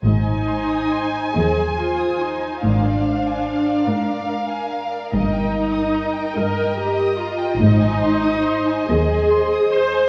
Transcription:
<<
  \new Staff \with { instrumentName = "Violin section" } { \time 6/8 \key aes \major \tempo 4. = 48 << { ees''16 aes''16 c'''16 ees'''16 c'''16 aes''16 ees''16 aes''16 c'''16 ees'''16 c'''16 aes''16 | bes'16 d''16 f''16 aes''16 f''16 d''16 bes'16 d''16 f''16 aes''16 f''16 d''16 | ees''16 g''16 bes''16 ees'''16 bes''16 g''16 ees''16 g''16 bes''16 ees'''16 bes''16 g''16 | ees''16 aes''16 c'''16 ees'''16 c'''16 aes''16 ees''16 aes''16 c'''16 ees'''16 c'''16 aes''16 | } \\ { c''2.~ | c''4. bes'4.~ | bes'2. | c''2. | } >> }
  \new Staff \with { instrumentName = "Violin section" } { \time 6/8 \key aes \major aes''2. | f''2. | ees''2.~ | ees''2. | }
  \new Staff \with { instrumentName = "Viola section" } { \time 6/8 \key aes \major ees'4. aes'8 f'8 ees'8 | d'2~ d'8 r8 | ees'4. bes'8 g'8 f'8 | ees'4. aes'4 c''8 | }
  \new Staff \with { instrumentName = "Cello section" } { \clef bass \time 6/8 \key aes \major aes,4. ees,4. | aes,4. aes,4. | g,4. g,4. | aes,4. ees,4. | }
  \new Staff \with { instrumentName = "Double bass section" } { \clef bass \time 6/8 \key aes \major aes,,4 r2 | aes,,4 r2 | g,,4 r2 | aes,,4 r2 | }
>>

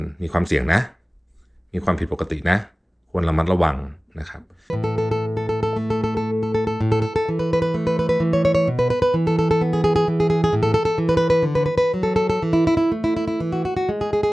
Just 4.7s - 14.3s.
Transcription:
\new Staff \with { instrumentName = "Nylon-string guitar" } { \time 2/4 \key e \mixolydian \tempo 4 = 62 << { r32 a'32 a'32 a'32 r32 a'32 a'32 a'32 r32 a'32 a'32 a'32 r32 a'32 a'32 a'32 | r32 a'32 r32 a'32 r32 b'32 b'32 b'32 r32 b'32 b'32 b'32 r32 cis''32 cis''32 cis''32 | r32 b'32 b'32 b'32 r32 a'32 a'32 a'32 r32 gis'32 gis'32 gis'32 r32 gis'32 gis'32 gis'32 | r32 a'32 a'32 a'32 r32 b'32 b'32 b'32 r32 b'32 b'32 b'32 r32 a'32 a'32 a'32 |
r32 e'32 e'32 e'32 r32 e'32 e'32 e'32 r32 fis'32 fis'32 fis'32 r32 gis'32 gis'32 gis'32 | } \\ { a,4 a4 | a,16 r16 e8 a8 e8 | b,16 r16 e8 b8 e8 | a,16 r16 e8 d16 r16 fis8 |
e16 r16 a8 e16 r16 gis8 | } >> }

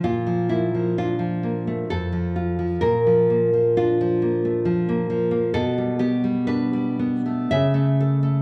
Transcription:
\new Staff \with { instrumentName = "Nylon-string guitar" } { \time 3/4 \key bes \lydian \tempo 4 = 65 << { f'8 e'8 f'4 a'4 | bes'4 f'8 r4. | \key g \lydian a'8 g'8 b'4 e''4 | } \\ { bes,16 f16 bes16 f16 d'16 f16 bes16 a16 f,16 f16 f'16 f16 | bes,16 f16 bes16 f16 d'16 f16 bes16 a16 f16 bes16 f16 bes16 | b,16 g16 b16 g16 d'16 g16 b16 a16 cis16 a16 a'16 a16 | } >> }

